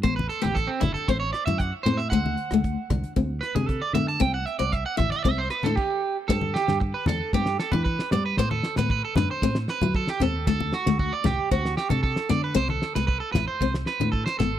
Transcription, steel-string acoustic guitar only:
X:1
M:4/4
L:1/16
Q:1/4=115
K:G
V:1 name="Steel-string acoustic guitar"
B,2 z B,2 z D2 C2 z E2 z C2 | A,2 z A,2 z D2 C2 z D2 z B,2 | C2 z C2 z E2 C2 z D2 z3 | B,2 z4 D2 B,2 z D2 z B,2 |
B,2 z B,2 z D2 C2 z E2 z C2 | A,2 z A,2 z3 C2 z D2 z B,2 | C2 z4 E2 C2 z D2 z B,2 |]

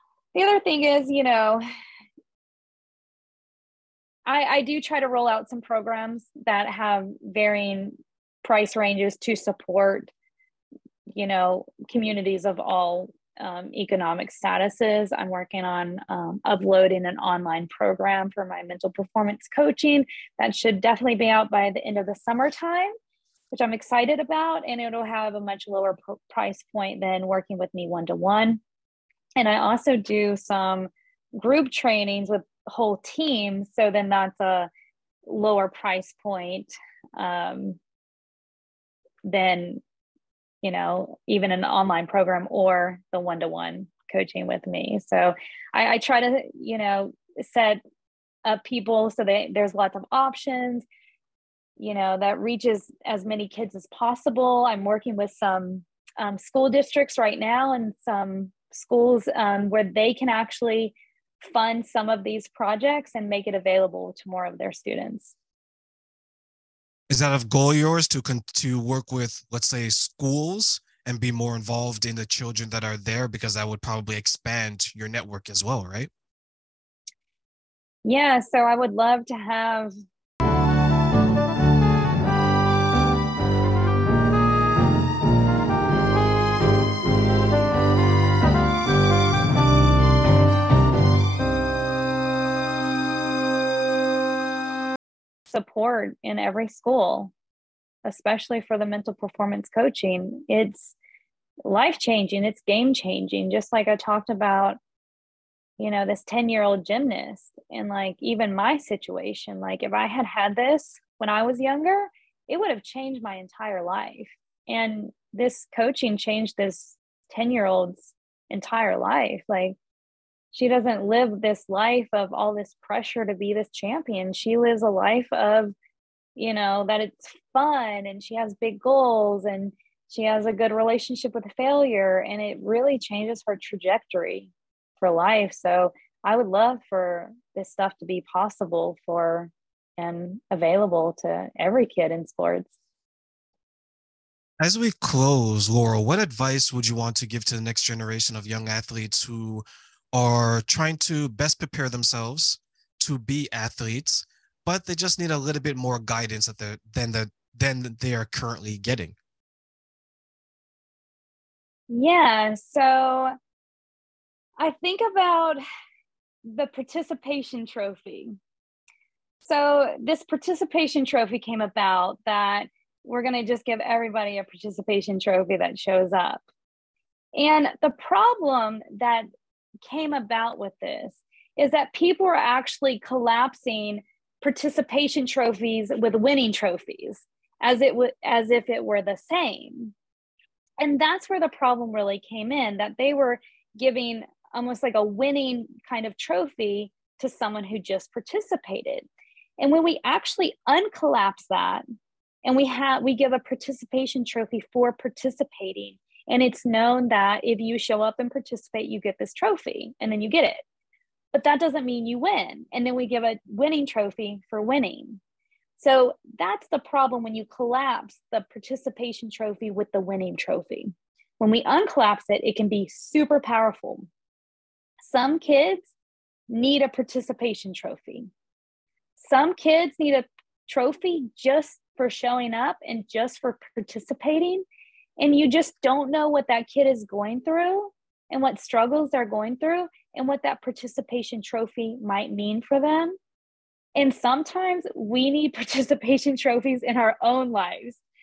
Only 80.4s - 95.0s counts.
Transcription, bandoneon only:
X:1
M:4/4
L:1/16
Q:1/4=132
K:Cm
V:1 name="Bandoneon"
=E2 ^F2 E2 D2 D E F2 A2 F2 | G8 z4 F F G2- | G2 A4 G2 z4 F F G2- | G2 A4 G2 z4 C C D2- |
D2 F4 E F3 G2 F2 G2 | D12 z4 | C16- | C16 |]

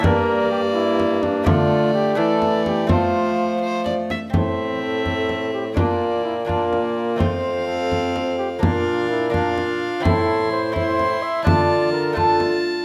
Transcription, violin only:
X:1
M:6/8
L:1/8
Q:3/8=84
K:Aphr
V:1 name="Violin"
d6 | d3 d3 | c3 c d e | e6 |
d3 d3 | f6 | f3 f3 | c'3 c'3 |
a3 a3 |]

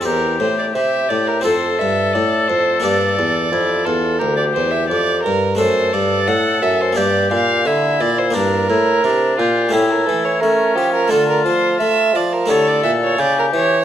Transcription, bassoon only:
X:1
M:4/4
L:1/8
Q:1/4=87
K:Gdor
V:1 name="Bassoon" clef=bass
E,, A,, C, A,, F,, G,, A,, F,, | G,, E,, F,, E,, D,, E,, F,, G,, | ^F,, G,, A,, F,, G,, B,, D, B,, | [K:Aphr] G,, A,, C, B,, A,, E, A, F, |
D, F, A, F, D, B,, ^C, E, |]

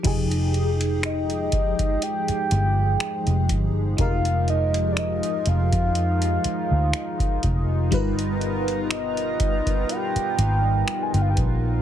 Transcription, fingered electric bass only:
X:1
M:4/4
L:1/16
Q:"Swing 16ths" 1/4=61
K:Fm
V:1 name="Fingered electric bass" clef=bass
F,,,6- F,,, z3 G,,,2 z F,,, G,,,2 | F,,,4- F,,, z F,,, F,,3 z =D,, z2 F,,,2 | G,,,6- G,,, z3 A,,,2 z G,,, ^A,,,2 |]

